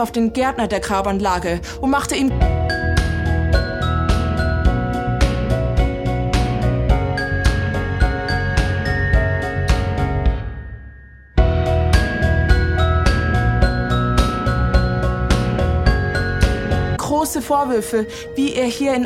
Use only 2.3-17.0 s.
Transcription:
Already playing: F#3 B3 C#4 F#4 B4 F#5 G#5
2.40 E1 E3 E4 F#4 B4 F#5, kick, closed hi-hat
2.69 E4 F#4 B4 F#5 G#6, closed hi-hat
2.83 E1
2.97 E1 E4 F#4 B4 F#5, kick, snare, clap, closed hi-hat, tambourine
3.25 E1 E4 F#4 B4 G#5, closed hi-hat, floor tom
3.52 E4 F#4 B4 C#5 F#6, kick, closed hi-hat
3.81 E1 E4 F#4 B4 E5 E6, closed hi-hat
4.09 E1 E4 F#4 B4 F#5, kick, snare, clap, closed hi-hat, tambourine
4.37 E1 E4 F#4 B4 E5 F#6, closed hi-hat, floor tom
4.65 B1 B2 C#3 C#4 F#4 B4 F#5, kick, closed hi-hat
4.93 C#4 F#4 B4 F#5, closed hi-hat
5.07 B1
5.21 B1 C#4 F#4 B4 C#5, kick, snare, clap, closed hi-hat, tambourine
5.49 B1 C#4 F#4 B4 E5, closed hi-hat, floor tom
5.77 C#4 F#4 B4 F#5, kick, closed hi-hat
6.05 B1 C#4 F#4 B4 F#5, closed hi-hat
6.33 B1 C#4 F#4 B4 F#5, kick, snare, clap, closed hi-hat, tambourine
6.61 B1 C#4 F#4 B4 D#5, closed hi-hat, floor tom
6.89 F#1 F#3 G#3 A#3 C#4 F#4 G#4 A#4 F#5, kick, closed hi-hat
7.17 C#4 G#4 A#4 F#5 G#6, closed hi-hat
7.31 F#1
7.45 F#1 C#4 G#4 A#4 F#5, kick, snare, clap, closed hi-hat, tambourine
7.73 F#1 C#4 G#4 A#4 C#5, closed hi-hat
8.00 C#4 G#4 A#4 F#5 F#6, kick, closed hi-hat
8.29 F#1 C#4 G#4 A#4 F#5 G#6, closed hi-hat
8.57 F#1 C#4 G#4 A#4 F#5, kick, snare, clap, closed hi-hat, tambourine
8.85 F#1 C#4 G#4 A#4 F#5 A#6, closed hi-hat, floor tom
9.13 F#1 C#4 G#4 A#4 E5, kick, closed hi-hat
9.42 C#4 G#4 A#4 F#5, closed hi-hat
9.56 F#1
9.68 F#1 C#4 G#4 A#4 F#5, kick, snare, clap, closed hi-hat, tambourine
9.97 F#1 C#4 G#4 A#4 F#5, closed hi-hat, floor tom
10.26 kick, crash
11.37 E1 E3 F#3 B3 E4 F#4 B4 E5, kick, crash
11.65 E1 F#4 B4 E5, closed hi-hat
11.93 F#4 B4 D#5 G#6, kick, snare, clap, closed hi-hat, tambourine
12.21 E1 F#4 B4 E5, closed hi-hat, floor tom
12.36 floor tom
12.49 E1 F#4 B4 F#5 F#6, kick, closed hi-hat
12.77 E1 F#4 B4 E5 E6, closed hi-hat, floor tom
13.05 E1 F#4 B4 C#5 G#6, kick, snare, clap, closed hi-hat, tambourine
13.33 A#1 F#4 B4 F#5, closed hi-hat, floor tom
13.61 B1 B2 C#4 F#4 B4 C#5 F#6, kick, closed hi-hat
13.89 B1 F#4 B4 D#5 E6, closed hi-hat
14.17 F#4 B4 C#5 E6, kick, snare, clap, closed hi-hat, tambourine
14.45 B1 F#4 B4 C#5 F#6, closed hi-hat, floor tom
14.61 floor tom
14.73 B1 F#4 B4 C#5 F#6, kick, closed hi-hat
15.02 B1 F#4 B4 C#5, closed hi-hat, floor tom
15.29 B1 F#4 B4 C#5, kick, snare, clap, closed hi-hat, tambourine
15.58 E1 F#4 B4 C#5, closed hi-hat, floor tom
15.85 F#1 C#3 G#3 A#3 C#4 F#4 G#4 C#5 G#6, kick, closed hi-hat
16.14 F#1 A#3 C#4 F#4 G#4 C#5 F#6, closed hi-hat
16.41 A#3 C#4 F#4 G#4 C#5, kick, snare, clap, closed hi-hat, tambourine
16.70 F#1 A#3 C#4 F#4 G#4 C#5, closed hi-hat, floor tom
16.85 floor tom

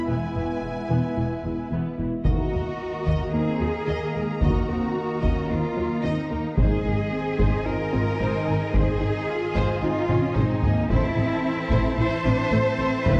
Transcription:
Already playing: G#3 B3 E4 E5
0.09 E1 E2 E3 B3 B4 G#5
0.36 E1 E2 E3 B3
0.63 E1 E2 G#3 E4
0.90 E1 E2 E3 B3
1.17 E1 E2 E3 E4
1.44 E1 E2 G#3 E4
1.71 E1 E2 E3 B3
1.98 E1 E2 E3 E4
2.25 D#2 D#3 A#3 D#4 F#4 A#4 D#5 A#5, taiko
2.52 D#2 A#3 A#4
3.05 D#2 D#3 D#5, taiko
3.32 D#2 A#3 C4 D#4 G#4 A#4
3.60 D#2 F#3 F#4
3.87 D#2 D#3 A#3 D#5
4.14 D#2 G#3 A#3 A#4
4.41 D#2 D#3 A#3 D#4 F#4 D#5, taiko
4.67 D#2 A#3 C4 A#4
4.95 A#3
5.21 D#2 D#3 C#4 D#5, taiko
5.49 D#2 A#3 C4 D#4 F4 A#4
5.76 D#2 F#3 A#3 F#4
6.02 D#2 D#3 C4 D#4 D#5
6.30 D#2 A#3 A#4
6.57 G#1 D#3 G#3 C4 D#4 G#4 C5 D#5 G#5, taiko
6.84 G#1 D#4 G#4
7.11 C4
7.38 G#1 G#3 D#4 C5, taiko
7.65 G#1 C4 D#4 F4 G#4 A#4
7.92 G#1 C4 D#4
8.19 G#1 G#3 D#4 C5
8.46 G#1 D#4 G#4
8.74 G#1 G#3 C4 D#4 G#4 C5, taiko
9.00 G#1 D#4 G#4
9.28 F4
9.55 G#1 G#3 C5, taiko
9.81 G#1 C4 D#4 F4 G#4
10.09 G#1 C4 C#4 D#4, taiko mid
10.35 G#1 G#3 C4 D#4 C5, taiko mid
10.63 G#1 A#3 D#4 G#4, taiko low
10.90 A1 E3 A3 C4 E4 A4 C5 E5 A5, taiko
11.17 A1 C4 E4 A4
11.70 A1 A3 C5, taiko
11.98 A1 C4 E4 A4 C5
12.24 A1 C4 D4 E4
12.52 A1 A3 C4 C5
12.79 A1 E4 A4
13.05 A1 A3 C4 E4 B4 C5, taiko

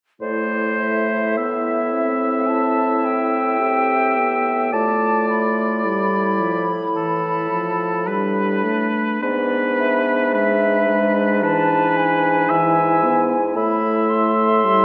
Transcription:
0.21 A2 A3 E4 C5 D5
0.80 E5
1.37 B3 E5
1.93 C4
2.48 E4 A5
3.04 G5
3.60 C4 G4
4.17 B3
4.73 A2 A3 F4 D5 A5
5.29 B5
5.85 G3 E4
6.41 F3
6.96 E3 A4
7.51 F3
8.07 G3 D4 B4
8.65 A3
9.21 G#2 B3 D4 B4 D5
9.79 E5
10.34 G#3 B4
10.90 G#3
11.43 E3 B4 A5
11.96 G#5
12.50 E3 E4 E5
13.04 B3
13.56 A2 A3 E4 E5 B5
14.09 C6
14.63 G3 E4

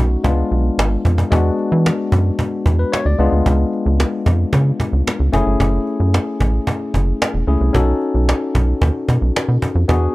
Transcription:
Already playing: B1 A3 C#4 D#4 F#4
0.24 C#2 G#3 B3 D4 F4, cajon bass
0.51 B1, cajon slap
0.78 G#1, cajon slap
1.05 F2, cajon bass
1.18 cajon bass
1.31 E2 G#3 B3 D4 F#4, cajon bass
1.59 cajon slap
1.72 E3
1.86 cajon slap
2.12 F#2, cajon bass
2.39 cajon bass
2.66 E2, cajon bass
2.79 B4
2.92 C#5, cajon slap
3.05 D2 D5
3.19 C#2 G#3 B3 D4 F4
3.32 D2
3.46 C#2, cajon bass
3.73 cajon slap
3.86 C#2
4.00 cajon slap
4.26 F2, cajon bass
4.53 C#3, cajon bass
4.80 cajon bass
4.93 C#2
5.07 cajon slap
5.20 C#2
5.32 F#1 A3 C#4 E4 G#4, cajon bass
5.47 G1
5.60 F#1, cajon bass
5.87 cajon slap
6.00 F#2
6.14 cajon slap
6.40 A1, cajon bass
6.67 cajon bass
6.94 F#1, cajon bass
7.22 cajon slap
7.34 E1
7.47 C#2 A3 C#4 E4 G#4
7.61 C2
7.73 B1 C#4 D#4 F#4 A4, cajon bass
8.02 cajon slap
8.14 B1
8.29 cajon slap
8.55 B1, cajon bass
8.81 D#2, cajon bass
9.08 B2, cajon bass
9.22 B1
9.36 cajon slap
9.48 B2
9.62 cajon bass
9.75 F2
9.88 E2 B3 D4 F#4 G#4, cajon bass

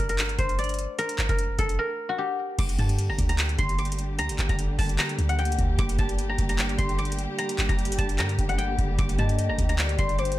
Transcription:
Already playing: G4 D5
0.00 G1
0.09 A#4, closed hi-hat
0.19 clap, closed hi-hat
0.29 closed hi-hat
0.38 G1 C5, kick, closed hi-hat
0.49 closed hi-hat
0.59 D5, closed hi-hat
0.64 closed hi-hat
0.69 closed hi-hat
0.74 closed hi-hat
0.79 closed hi-hat
0.99 A#4, closed hi-hat
1.09 closed hi-hat
1.19 G1, clap, closed hi-hat
1.29 F#1 A#4, kick, closed hi-hat
1.39 closed hi-hat
1.59 G1 A4, kick, closed hi-hat
1.69 closed hi-hat
1.79 A#4
2.09 F#4
2.18 G4
2.59 G1 D3 G3 A#3 G4 D6, kick, closed hi-hat, crash
2.69 closed hi-hat
2.79 G2 A5, kick, closed hi-hat
2.89 closed hi-hat
2.99 closed hi-hat
3.09 F#1 A#5
3.19 D2, kick, closed hi-hat
3.29 A#5, closed hi-hat
3.39 clap, closed hi-hat
3.49 closed hi-hat
3.59 G1 C6, kick, closed hi-hat
3.69 closed hi-hat
3.79 D6, closed hi-hat
3.85 closed hi-hat
3.92 closed hi-hat
3.99 closed hi-hat
4.19 D2 A#5, closed hi-hat
4.29 G1, closed hi-hat
4.39 G1, clap, closed hi-hat
4.49 G1 A#5, kick, closed hi-hat
4.59 closed hi-hat
4.79 G1 A5, kick, open hi-hat
4.89 closed hi-hat
4.99 A#5, clap, closed hi-hat
5.09 closed hi-hat
5.19 D2, closed hi-hat
5.29 F#5, closed hi-hat
5.39 G5, closed hi-hat
5.45 closed hi-hat
5.52 closed hi-hat
5.59 D2, kick, closed hi-hat
5.79 G1 D3 D6, kick, closed hi-hat
5.89 closed hi-hat
5.99 G1 A5, kick, closed hi-hat
6.09 closed hi-hat
6.19 closed hi-hat
6.29 A#5
6.39 G1, kick, closed hi-hat
6.49 A#5, closed hi-hat
6.59 clap, closed hi-hat
6.69 closed hi-hat
6.78 G1 C6, kick, closed hi-hat
6.89 closed hi-hat
6.99 D6, closed hi-hat
7.05 closed hi-hat
7.12 closed hi-hat
7.19 closed hi-hat
7.38 A#5, closed hi-hat
7.49 closed hi-hat
7.59 G1, clap, closed hi-hat
7.69 F#1 A#5, kick, closed hi-hat
7.79 closed hi-hat
7.85 closed hi-hat
7.92 closed hi-hat
7.98 G1 A5, kick, closed hi-hat
8.09 closed hi-hat
8.19 G2 A#5, clap, closed hi-hat
8.29 closed hi-hat
8.39 G1, kick, closed hi-hat
8.49 F#5, closed hi-hat
8.58 G5, closed hi-hat
8.78 G1, kick, closed hi-hat
8.99 G1 D6, kick, closed hi-hat
9.09 closed hi-hat
9.19 G2 D#5 A5, kick, closed hi-hat
9.29 closed hi-hat
9.39 closed hi-hat
9.49 F#1 A#5
9.59 D2, kick, closed hi-hat
9.69 A#5, closed hi-hat
9.78 D5, clap, closed hi-hat
9.89 closed hi-hat
9.99 G1 C6, kick, closed hi-hat
10.09 closed hi-hat
10.19 C5 D6, closed hi-hat
10.25 closed hi-hat
10.32 closed hi-hat

